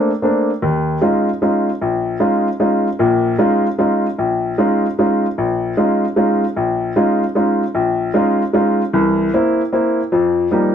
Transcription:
upright piano
0.22 A3 A#3 C4 D4
0.62 D#2
1.01 G#3 C#4 D#4 F4
1.42 G#3 C#4 D#4 F4
1.81 A#1
2.20 G#3 C#4 D#4 F4
2.60 G#3 C#4 D#4 F4
2.99 A#1 A#2
3.38 G#3 C#4 D#4 F4
3.78 G#3 C#4 D#4 F4
4.18 A#1
4.58 G#3 C#4 D#4 F4
4.99 G#3 C#4 D#4 F4
5.38 A#1
5.77 G#3 C#4 D#4 F4
6.16 G#3 C#4 D#4 F4
6.56 A#1
6.96 G#3 C#4 D#4 F4
7.35 G#3 C#4 D#4 F4
7.75 A#1
8.14 G#3 C#4 D#4 F4
8.53 G#3 C#4 D#4 F4
8.93 C2 E3
9.34 A#3 C4 E4
9.73 A#3 C4 E4
10.12 F2 F3
10.51 F3 G3 A#3 D#4

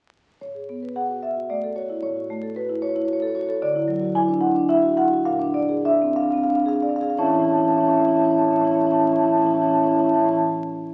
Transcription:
marimba
0.41 A2 C#5
0.55 G#4
0.69 B3
0.83 B4
0.96 G#4 F#5
1.10 F#4
1.23 F#2 E5
1.37 F#4
1.50 A3 D5
1.64 A4
1.76 F#4 C#5
1.90 E4
2.03 A2 C#5
2.16 F#4
2.30 A3
2.43 A4
2.56 F#4 B4
2.69 E4
2.82 F#4 C#5
2.89 C#5
2.96 E4 C#5
3.05 F#4 C#5
3.13 C#5
3.21 A4 C#5
3.27 C#5
3.35 F#4 C#5
3.43 C#5
3.49 A4 C#5
3.62 D3 D5
3.76 E4
3.88 F#3
4.01 F#4
4.15 E4 G#5
4.28 D4
4.41 E4 F#5
4.55 D4
4.69 E4 E5
4.97 E4 F#5
5.11 F#4
5.25 A#2 F5
5.39 D4
5.54 D5
5.69 G#4
5.85 D4 E5
6.02 C4
6.16 D4 F5
6.23 F5
6.31 C4 F5
6.37 F5
6.44 F5
6.49 D4 F5
6.56 F5
6.62 F5
6.66 G#4 F5
6.75 F5
6.82 D5 F5
6.89 F5
6.96 F5
7.01 G#4 F5
7.10 F5
7.18 A2 E3 C#4 E4 C#5 E5 A5
7.25 A2 E3 C#4 E4 C#5 E5 A5
7.32 C#4 E4 C#5 E5 A5
7.36 A2 E3 A5
7.41 E3 C#4 E4 C#5 E5
7.45 C#5 E5 A5
7.50 A2 E3 C#4 E4 A5
7.55 E4 C#5 E5
7.60 A2 E3 C#4 C#5 E5 A5
7.65 C#4 E4 A5
7.69 A2 E3 E4 C#5 E5
7.75 A2 E3 C#4 C#5 E5 A5
7.80 E4 E5 A5
7.85 A2 E3 C#4 E4 C#5 E5
7.90 C#4 E4 C#5 A5
7.95 E3 E5 A5
8.00 A2 C#4 E4 C#5 E5
8.04 E3 E5 A5
8.08 A2 C#4 E4 C#5 A5
8.15 E3 C#4 E4 C#5 E5 A5
8.20 A2 E3 C#5 E5
8.25 C#4 E4 A5
8.30 A2 E3 C#4 E4 C#5 E5 A5
8.37 E3 E4 C#5 E5 A5
8.41 A2 C#4 C#5 E5 A5
8.48 A2 C#4 E4 E5 A5
8.52 C#5
8.57 E3 C#4 E4 C#5 E5 A5
8.61 A2 E4 A5
8.66 E3 C#4 C#5 E5
8.71 A2 E3 E4 C#5 E5 A5
8.75 C#4 A5
8.80 A2 E3 E4 C#5 E5
8.85 C#4 E4 E5 A5
8.89 A2 E3 C#4 C#5 A5
8.93 E4 C#5 E5
8.99 A2 E3 C#4 E4 E5 A5
9.03 C#5 A5
9.07 E3 C#4 E4 C#5 E5
9.12 A2 E5 A5
9.16 E3 C#4 E4 C#5 A5
9.22 A2 E4 C#5 E5 A5
9.28 E3 C#4 E4 E5
9.32 A2 C#5 A5
9.37 E3 C#4 E4 C#5 E5 A5
9.44 A2 E3 C#4 E4 C#5 E5 A5
9.51 A2 E3 C#4 E4 E5 A5
9.55 C#5 E5
9.60 E3 C#4 E4 C#5 A5
9.65 A2 E4 E5 A5
9.70 E3 C#4 C#5 E5 A5
9.74 A2 E4
9.79 E3 C#4 C#5 E5 A5
9.83 A2 C#4 E4 C#5 E5 A5
9.89 E3 E4 C#5
9.94 A2 C#4 E5 A5
9.98 E3 E4 C#5 E5 A5
10.03 A2 E3 C#4 E4 E5
10.07 C#4 C#5 A5
10.14 A2 E3 E4 C#5 E5 A5
10.20 C#4 E4 C#5 E5 A5
10.25 A2 E3 E4 C#5 E5
10.30 E3 C#4 A5
10.34 E5 A5

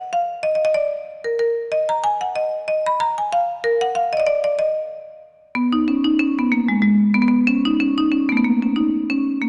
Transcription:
marimba
Already playing: F#5
0.13 F5
0.43 D#5
0.55 D#5
0.65 D#5
0.74 D5
1.24 A#4
1.39 A#4
1.72 D#5
1.89 A#5
2.04 G#5
2.21 F#5
2.36 D#5
2.68 D#5
2.86 B5
3.00 A#5
3.18 G#5
3.33 F5
3.64 A#4
3.81 F#5
3.95 F5
4.13 D#5
4.17 D5 D#5
4.27 D5
4.44 D5
4.59 D#5
5.55 B3
5.72 D#4
5.88 C#4
6.05 D#4
6.19 C#4
6.38 B3
6.52 A#3
6.68 G#3
6.82 G#3
7.14 B3
7.22 B3
7.28 B3
7.47 C#4
7.65 D#4
7.80 C#4
7.98 D#4
8.12 C#4
8.29 A3 B3
8.37 B3
8.44 A#3
8.62 C#4
8.76 D#4
9.10 C#4
9.42 A#3

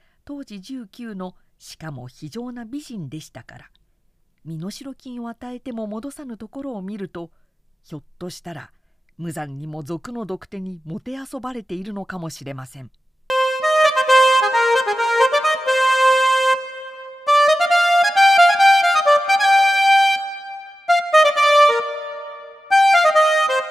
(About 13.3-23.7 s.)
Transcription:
bandoneon
Already playing: C5
13.63 D#5
13.84 D5
13.96 C5
14.08 C5
14.42 G#4
14.53 A#4
14.75 C5
14.87 G#4
14.98 A#4
15.20 C5
15.33 D5
15.44 D#5
15.67 C5
17.28 D5
17.48 D#5
17.60 F5
17.71 F5
18.03 G#5
18.16 G5
18.38 F5
18.49 G#5
18.59 G5
18.83 F5
18.95 D#5
19.06 D5
19.29 G5
19.40 G5 G#5
20.89 F5
21.13 D#5
21.24 D5
21.36 D5
21.69 A#4
22.71 G5
22.94 F5
23.05 D#5
23.15 D#5
23.49 C5

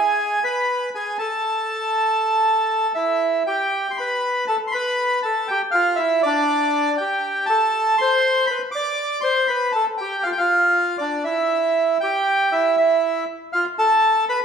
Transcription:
bandoneon
Already playing: G#4 G#5
0.44 B4 B5
0.95 G#4 G#5
1.18 A4 A5
2.95 E4 E5
3.47 G4 G5
3.91 C6
3.97 B4 B5
4.47 A4 A5
4.67 C6
4.72 B4 B5
5.23 A4 A5
5.48 G4 G5
5.71 F4 F5
5.96 E4 E5
6.23 D4 D5
6.98 G4 G5
7.46 A4 A5
7.98 C5 C6
8.47 B5
8.51 B4
8.71 D6
8.76 D5
9.21 C5 C6
9.48 B4 B5
9.72 A4 A5
9.97 G4 G5
10.23 F4 F5
10.32 G5
10.38 F4 F5
10.98 D4 D5
11.24 E4 E5
12.01 G4 G5
12.52 E4 E5
12.77 E4 E5
13.53 F4 F5
13.79 A4 A5
14.29 B4 B5

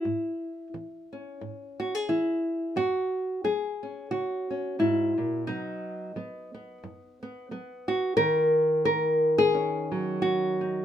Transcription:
nylon-string guitar
Already playing: E4
0.05 G#2
0.74 E3
1.13 C#4
1.41 G#2
1.80 F#4
1.95 G#4
2.09 E3 E4
2.76 F#2 F#4
3.44 F#3 G#4
3.83 C#4
4.11 C#3 F#4
4.50 C#4
4.79 G#2 E4
5.18 A#2
5.47 B2 F#3 B3 D#4
6.16 F#3 B3
6.54 B3
6.84 F#2
7.23 B3
7.51 F#3 B3
7.88 F#4
8.17 D#3 A#4
8.85 A#4
9.38 G#4
9.54 C#4
9.92 F#3
10.22 F#4
10.61 D#4

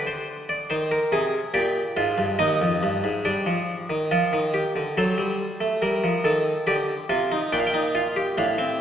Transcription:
harpsichord
Already playing: D3 D5
0.07 C5
0.49 D5
0.70 D#3 C5
0.91 A#4
1.12 C3 G#4
1.54 A#2 G4 D5
1.97 G#2 F4
2.18 G2
2.39 D#2 D#4 D#5
2.61 F2
2.83 G2
3.04 G#2
3.25 G3 D4 D5
3.46 F3
3.90 D#3
4.11 F3 F4
4.33 D#3
4.54 G4
4.76 D3
4.97 F#3 A4 C5
5.18 G3
5.61 A3
5.82 G3 A#4
6.04 F3
6.24 D#3 A4
6.67 D3 G4 D5
7.10 C3 F4
7.31 D#4
7.52 A#2 D4 G5
7.59 F5
7.67 G5
7.74 D#4
7.95 F4 F5
8.16 G4
8.38 A2 D4 F5
8.58 C4

